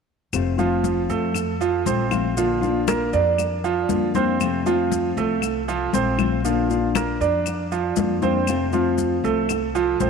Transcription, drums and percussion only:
0.33 high conga, claves, maracas
0.59 high conga, maracas
0.84 high conga, maracas
1.10 high conga, maracas
1.34 high conga, claves, maracas
1.60 high conga, maracas
1.86 high conga, maracas
2.11 high conga, claves, maracas
2.37 high conga, maracas
2.62 high conga, maracas
2.88 high conga, claves, maracas
3.13 high conga, maracas
3.38 high conga, claves, maracas
3.64 high conga, maracas
3.89 high conga, maracas
4.14 high conga, maracas
4.40 high conga, claves, maracas
4.66 high conga, maracas
4.92 high conga, maracas
5.17 high conga, maracas
5.42 high conga, claves, maracas
5.68 high conga, maracas
5.94 high conga, maracas
6.19 high conga, claves, maracas
6.45 high conga, maracas
6.70 high conga, maracas
6.95 high conga, claves, maracas
7.21 high conga, maracas
7.46 high conga, claves, maracas
7.72 high conga, maracas
7.96 high conga, maracas
8.22 high conga, maracas
8.47 high conga, claves, maracas
8.73 high conga, maracas
8.98 high conga, maracas
9.24 high conga, maracas
9.49 high conga, claves, maracas
9.75 high conga, maracas
10.00 high conga, maracas

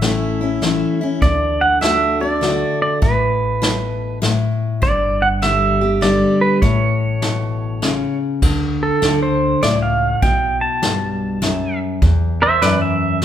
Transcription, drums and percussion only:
0.02 snare, closed hi-hat
0.62 snare, closed hi-hat
1.22 kick, closed hi-hat
1.82 snare, closed hi-hat
2.42 snare, closed hi-hat
3.02 kick, closed hi-hat
3.62 snare, closed hi-hat
4.23 snare, closed hi-hat
4.82 kick, closed hi-hat
5.42 snare, closed hi-hat
6.02 snare, closed hi-hat
6.62 kick, closed hi-hat
7.22 snare, closed hi-hat
7.82 snare, closed hi-hat
8.42 kick, crash
9.02 snare, closed hi-hat
9.63 snare, closed hi-hat
10.22 kick, closed hi-hat
10.82 snare, closed hi-hat
11.42 snare, closed hi-hat
12.02 kick, closed hi-hat
12.62 snare, closed hi-hat
13.22 snare, closed hi-hat

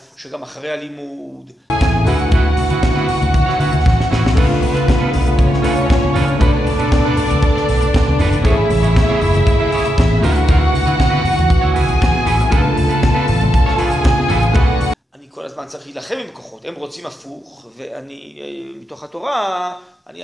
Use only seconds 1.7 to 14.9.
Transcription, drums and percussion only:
1.80 kick, snare, closed hi-hat, muted conga
2.06 open hi-hat, low conga
2.20 closed hi-hat
2.31 kick, closed hi-hat, low conga
2.57 open hi-hat, muted conga, high conga
2.70 closed hi-hat
2.83 kick, snare, closed hi-hat, muted conga
2.96 high conga
3.09 open hi-hat, muted conga, low conga
3.22 closed hi-hat, high conga
3.33 kick, closed hi-hat, muted conga
3.49 snare
3.60 open hi-hat
3.73 closed hi-hat, high conga
3.85 kick, snare, muted conga
4.00 snare
4.11 snare, low conga
4.26 snare
4.37 kick, crash, muted conga, low conga
4.63 open hi-hat, muted conga, high conga
4.77 closed hi-hat
4.88 kick, snare, closed hi-hat
5.00 high conga
5.14 open hi-hat, muted conga, low conga
5.27 closed hi-hat, high conga
5.39 kick, closed hi-hat, muted conga
5.54 snare
5.64 open hi-hat, muted conga
5.77 closed hi-hat, high conga
5.90 kick, snare, closed hi-hat, muted conga
6.16 open hi-hat, low conga
6.28 closed hi-hat
6.41 kick, closed hi-hat, low conga
6.67 open hi-hat, muted conga, high conga
6.80 closed hi-hat
6.92 kick, snare, closed hi-hat, muted conga
7.05 high conga
7.17 open hi-hat, muted conga, low conga
7.31 closed hi-hat, high conga
7.42 kick, closed hi-hat
7.57 snare
7.69 open hi-hat, muted conga
7.81 closed hi-hat, high conga
7.94 kick, snare, closed hi-hat, muted conga
8.19 open hi-hat, muted conga, low conga
8.33 closed hi-hat
8.44 kick, closed hi-hat, low conga
8.70 open hi-hat, high conga
8.84 closed hi-hat
8.96 kick, snare, closed hi-hat, muted conga
9.09 high conga
9.21 open hi-hat, low conga
9.35 closed hi-hat, high conga
9.47 kick, closed hi-hat
9.72 open hi-hat, muted conga
9.85 closed hi-hat, high conga
9.98 kick, snare, closed hi-hat
10.23 open hi-hat, muted conga, low conga
10.36 closed hi-hat
10.48 kick, closed hi-hat, muted conga, low conga
10.74 open hi-hat, muted conga, high conga
10.87 closed hi-hat
11.00 kick, snare, closed hi-hat
11.13 high conga
11.25 open hi-hat, muted conga, low conga
11.39 closed hi-hat, high conga
11.50 kick, closed hi-hat, muted conga
11.75 open hi-hat, muted conga
11.88 closed hi-hat, high conga
12.01 kick, snare, closed hi-hat, muted conga
12.26 open hi-hat, muted conga, low conga
12.40 closed hi-hat
12.52 kick, closed hi-hat, muted conga, low conga
12.77 open hi-hat, muted conga, high conga
12.91 closed hi-hat
13.03 kick, snare, closed hi-hat, muted conga
13.17 high conga
13.28 open hi-hat, low conga
13.41 closed hi-hat, high conga
13.54 kick, closed hi-hat, muted conga
13.68 snare
13.78 open hi-hat, muted conga
13.92 closed hi-hat, high conga
14.04 kick, snare, closed hi-hat
14.30 open hi-hat, low conga
14.43 closed hi-hat
14.55 kick, closed hi-hat, muted conga, low conga
14.81 open hi-hat, muted conga, high conga

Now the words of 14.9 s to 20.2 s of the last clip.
אני כל הזמן צריך להילחם עם כוחות, הם רוצים הפוך ואני אה, מתוך התורה אני